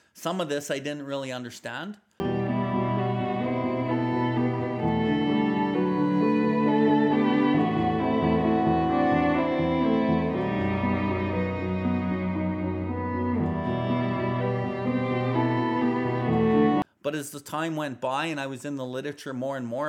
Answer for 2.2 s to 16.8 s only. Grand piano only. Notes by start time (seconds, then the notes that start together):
Already playing: E2
2.24 B2
2.48 B3
2.73 B2
2.97 G4
3.20 B2
3.43 B3
3.64 B2
3.88 E4
4.12 B2
4.37 B3
4.59 B2
4.82 E2
5.07 D3
5.29 A3
5.53 D3
5.75 F#4
5.97 D3
6.22 A3
6.43 D3
6.66 D4
6.87 D3
7.10 A3
7.31 D3
7.53 A1
7.76 E2
7.99 C4
8.22 E2
8.44 E4
8.66 E2
8.89 C4
9.12 E2
9.35 E4
9.59 E2
9.83 C4
10.08 E2
10.34 B1
10.58 F#2
10.83 B3
11.08 F#2
11.33 B4
11.58 F#2
11.85 B3
12.10 F#2
12.35 D#4
12.62 F#2
12.89 B3
13.14 F#2
13.40 E2
13.65 B2
13.90 B3
14.16 B2
14.39 B4
14.64 B2
14.87 B3
15.11 B2
15.35 E4
15.58 B2
15.82 B3
16.04 B2
16.28 E2
16.53 D3
16.77 D4